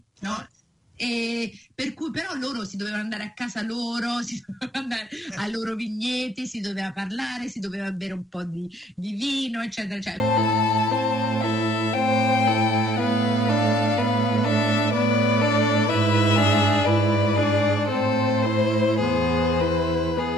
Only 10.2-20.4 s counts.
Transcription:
Already playing: cello A2, viola C4, violin C5 A5
10.37 viola E4, violin A4
10.90 cello A2, viola C4, violin C5
11.41 viola E4, violin A4 E5
11.94 cello A2, viola C4, violin C5 G5
12.47 viola E4, violin A4
12.98 cello A2, viola B3, violin B4 F5
13.48 viola D4, violin A4
13.98 cello A2, viola B3, violin B4
14.44 viola D4, violin A4 E5
14.93 cello A2, viola B3, violin B4 D5
15.41 viola D4, violin A4
15.89 cello G#2, viola E4, violin B4 E5
16.36 viola D4, violin G#4
16.84 cello G#2, viola E4, violin B4 D5
17.36 viola D4, violin G#4
17.88 cello A2, viola C4, violin A4 C5
18.42 viola E4, violin C5
18.99 cello E2, viola B3, violin G#4 C5
19.60 viola E4, violin B4
20.17 cello E2, viola B3, violin G#4 B4

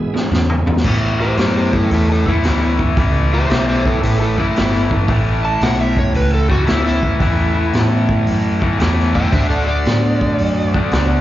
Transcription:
Already playing: overdriven electric guitar E2 B2, fingered electric bass G#2, tonewheel organ G#3 B3 E4 G#4
0.14 overdriven electric guitar E2 B2, snare
0.31 fingered electric bass E2, overdriven electric guitar E2 C#3, snare
0.50 mid tom
0.67 overdriven electric guitar E2 C#3, floor tom
0.77 snare
0.84 overdriven electric guitar A2 E3 A3, fingered electric bass A2, tonewheel organ A3 C#4 E4 A4, kick, crash
1.20 electric slide guitar G4 C5
1.37 fingered electric bass F#2, electric slide guitar G4 C5, snare, open hi-hat
1.57 electric slide guitar G4 C5
1.73 electric slide guitar E4 A4, kick
1.91 fingered electric bass E2, electric slide guitar E4 A4, open hi-hat
2.12 electric slide guitar E4 A4
2.26 overdriven electric guitar A2 E3 A3, electric slide guitar E4, kick
2.43 fingered electric bass D2, overdriven electric guitar A2 E3 A3, snare, open hi-hat
2.79 kick
2.97 fingered electric bass C#2, overdriven electric guitar A2 E3 A3, kick, open hi-hat
3.34 electric slide guitar G4 C5
3.50 fingered electric bass B1, electric slide guitar G4 C5, snare, open hi-hat
3.69 electric slide guitar G4 C5
3.86 electric slide guitar E4 A4, kick
4.03 fingered electric bass A1, electric slide guitar E4 A4, open hi-hat
4.21 electric slide guitar E4 A4
4.38 overdriven electric guitar A2 E3 A3, electric slide guitar E4, kick
4.54 fingered electric bass G1, overdriven electric guitar A2 E3 A3, snare, open hi-hat
4.75 snare
4.91 kick
5.07 fingered electric bass A1, overdriven electric guitar A2 E3 A3, tonewheel organ A3 C#4 E4, kick, open hi-hat
5.45 electric slide guitar A5
5.61 fingered electric bass B1, electric slide guitar F#5, snare, open hi-hat
5.81 electric slide guitar E5
5.97 electric slide guitar C#5, kick
6.14 fingered electric bass C#2, electric slide guitar B4, open hi-hat
6.34 electric slide guitar A4
6.49 overdriven electric guitar A2 E3 A3, electric slide guitar F#4, kick
6.67 fingered electric bass D2, overdriven electric guitar A2 E3 A3, electric slide guitar E4, snare, open hi-hat
6.86 electric slide guitar E4, snare
7.03 kick
7.20 fingered electric bass E2, overdriven electric guitar A2 E3 A3, kick, open hi-hat
7.73 fingered electric bass A2, snare, open hi-hat
8.09 kick
8.26 fingered electric bass F#2, open hi-hat
8.61 overdriven electric guitar A2 E3 A3, kick
8.79 fingered electric bass E2, overdriven electric guitar A2 E3 A3, snare, open hi-hat
9.00 snare
9.15 electric slide guitar E5 G5, kick
9.31 fingered electric bass D2, overdriven electric guitar D3 A3 D4, tonewheel organ A3 D4 F#4 A4, electric slide guitar C5 E5, kick, open hi-hat
9.50 electric slide guitar A4 D5
9.67 electric slide guitar D5
9.85 fingered electric bass A2, snare, open hi-hat
10.21 kick
10.38 fingered electric bass F#2, open hi-hat
10.74 overdriven electric guitar D3 A3 D4, kick
10.91 fingered electric bass C#2, overdriven electric guitar D3 A3 D4, snare, open hi-hat

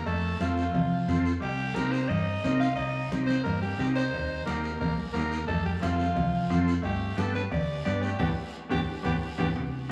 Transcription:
0.06 fingered electric bass F2, clean electric guitar A3, alto saxophone A4, cowbell, high conga, long guiro
0.39 fingered electric bass F2, clean electric guitar F3, transistor combo organ C4 F4 A4, alto saxophone F4, cowbell, high conga, short guiro
0.58 short guiro
0.74 fingered electric bass C2, cowbell, high conga, low conga, long guiro
1.08 fingered electric bass F2, transistor combo organ C4 F4 A4, cowbell, high conga, low conga, short guiro
1.26 short guiro
1.40 fingered electric bass C2, clean electric guitar G3, alto saxophone G4, cowbell, high conga, long guiro
1.74 fingered electric bass C2, clean electric guitar A#3, transistor combo organ C4 D#4 G4, alto saxophone A#4, cowbell, high conga, short guiro
1.92 clean electric guitar C4, alto saxophone C5, short guiro
2.09 fingered electric bass G2, clean electric guitar D#4, alto saxophone D#5, cowbell, high conga, low conga, long guiro
2.43 fingered electric bass C2, transistor combo organ C4 D#4 A#4, cowbell, high conga, low timbale, short guiro
2.60 clean electric guitar F4, alto saxophone F5, short guiro
2.76 fingered electric bass C2, clean electric guitar D#4, alto saxophone D#5, cowbell, high conga, long guiro
3.11 fingered electric bass C2, transistor combo organ C4 D#4 G4, cowbell, high conga, short guiro
3.27 clean electric guitar C4, alto saxophone C5, high conga, short guiro
3.44 fingered electric bass G2, clean electric guitar A#3, alto saxophone A#4, cowbell, high conga, low conga, long guiro
3.61 clean electric guitar G3, alto saxophone G4, high conga
3.78 fingered electric bass C2, clean electric guitar G3, transistor combo organ C4 D#4 G4, alto saxophone G4, cowbell, high conga, short guiro
3.94 clean electric guitar D#4, alto saxophone C5, short guiro
4.13 fingered electric bass D#2, bombo low, cowbell, high conga, long guiro
4.46 fingered electric bass D#2, clean electric guitar A#3, transistor combo organ A#3 D#4 G4, alto saxophone A#4, bombo rim, cowbell, high conga, short guiro
4.64 short guiro
4.79 fingered electric bass A#1, clean electric guitar A#3, alto saxophone A#4, bombo low, cowbell, high conga, low conga, long guiro
4.98 high conga
5.13 fingered electric bass D#2, clean electric guitar A#3, transistor combo organ A#3 D#4 G4, alto saxophone A#4, bombo rim, cowbell, high conga, low timbale, short guiro
5.32 short guiro
5.47 fingered electric bass F2, clean electric guitar A3, alto saxophone A4, bombo low, cowbell, high conga, low conga, long guiro
5.64 clean electric guitar G3, alto saxophone G4
5.80 fingered electric bass F2, clean electric guitar F3, transistor combo organ C4 F4 A4, alto saxophone F4, bombo rim, cowbell, high conga, short guiro
5.99 high conga, short guiro
6.16 fingered electric bass C2, bombo low, cowbell, high conga, low conga, long guiro
6.50 fingered electric bass F2, transistor combo organ C4 F4 A4, bombo rim, cowbell, high conga, low conga, short guiro
6.68 short guiro
6.82 fingered electric bass G2, clean electric guitar A3, alto saxophone G4, bombo low, cowbell, high conga, long guiro
7.17 fingered electric bass G2, transistor combo organ B3 D4 G4, clean electric guitar D4, alto saxophone A4, bombo rim, cowbell, high conga, short guiro
7.35 clean electric guitar D4, alto saxophone B4, high conga, short guiro
7.51 fingered electric bass D2, clean electric guitar G4, alto saxophone D5, bombo low, bombo rim, cowbell, high conga, low conga, long guiro
7.85 fingered electric bass G2, transistor combo organ B3 D4 G4, clean electric guitar G4, alto saxophone D5, bombo rim, cowbell, high conga, short guiro
8.02 clean electric guitar A3, alto saxophone G4, short guiro
8.19 fingered electric bass G1, clean electric guitar A3 B3 D4, transistor combo organ B3 D4 G4, alto saxophone G4, bombo low, low conga, high timbale, long guiro
8.70 fingered electric bass G1, clean electric guitar A3 B3 D4, transistor combo organ B3 D4 G4, alto saxophone G4, bombo low, low conga, high timbale, long guiro
9.03 fingered electric bass G1, clean electric guitar A3 B3 D4, transistor combo organ B3 D4 G4, alto saxophone G4, bombo low, low conga, high timbale, long guiro
9.38 fingered electric bass G1, clean electric guitar A3 B3 D4, transistor combo organ B3 D4 G4, alto saxophone G4, bombo low, low conga, high timbale, long guiro
9.56 fingered electric bass C2, bombo low, bombo rim, low conga, high timbale, long guiro

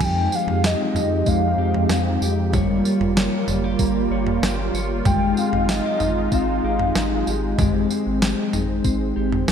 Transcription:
Already playing: clean electric guitar D#4
0.00 analog synth bass F2, clean electric guitar F3 G4, analog synth pad F3 G#3 C4 D#4 G4, kick, floor tom, crash, tambourine
0.04 soft synth lead G5
0.32 clean electric guitar G#3, soft synth lead F5, tambourine
0.47 analog synth bass F2, floor tom
0.64 clean electric guitar G4, soft synth lead D#5, snare, tambourine
0.95 analog synth bass F2, clean electric guitar D#4, floor tom, tambourine
1.26 analog synth bass F2, clean electric guitar G#3, soft synth lead F5, kick, tambourine
1.58 analog synth bass F2, clean electric guitar G4
1.74 floor tom
1.89 analog synth bass F2, clean electric guitar D#4, snare, tambourine
2.22 analog synth bass F2, clean electric guitar G4, tambourine
2.52 analog synth bass G1, analog synth pad G3 A#3 F4, clean electric guitar G3 C#5, kick, floor tom, tambourine
2.85 clean electric guitar F4, tambourine
3.00 analog synth bass G1, floor tom
3.16 clean electric guitar C#5, snare, tambourine
3.48 analog synth bass G1, clean electric guitar F4, floor tom, tambourine
3.64 clean electric guitar G4
3.79 analog synth bass G1, clean electric guitar A#3, kick, tambourine
4.10 analog synth bass G1, clean electric guitar C#5
4.27 floor tom
4.42 analog synth bass G1, clean electric guitar G4, snare, tambourine
4.74 analog synth bass G1, clean electric guitar C#5, tambourine
5.05 analog synth bass G#1, analog synth pad G#3 D#4, clean electric guitar G#3 G4, soft synth lead G5, kick, floor tom, tambourine
5.37 clean electric guitar C4, soft synth lead F5, tambourine
5.53 analog synth bass G#1, floor tom
5.69 clean electric guitar F4, soft synth lead D#5, snare, tambourine
5.85 clean electric guitar G4
6.00 analog synth bass G#1, clean electric guitar D#4, floor tom, tambourine
6.32 analog synth bass G#1, clean electric guitar C4, soft synth lead F5, kick, tambourine
6.64 analog synth bass G#1, clean electric guitar G4
6.79 floor tom
6.95 analog synth bass G#1, clean electric guitar D#4, snare, tambourine
7.27 analog synth bass G#1, clean electric guitar G4, tambourine
7.58 analog synth bass G#1, clean electric guitar G#3 G4, analog synth pad C4, kick, floor tom, tambourine
7.90 clean electric guitar C4, tambourine
8.07 analog synth bass G#1
8.22 clean electric guitar G4, snare, tambourine
8.53 analog synth bass G#1, clean electric guitar D#4, floor tom, tambourine
8.84 analog synth bass G#1, clean electric guitar C4, kick, tambourine
9.16 analog synth bass G#1, clean electric guitar G4
9.32 floor tom
9.48 analog synth bass G#1, clean electric guitar D#4, snare, tambourine

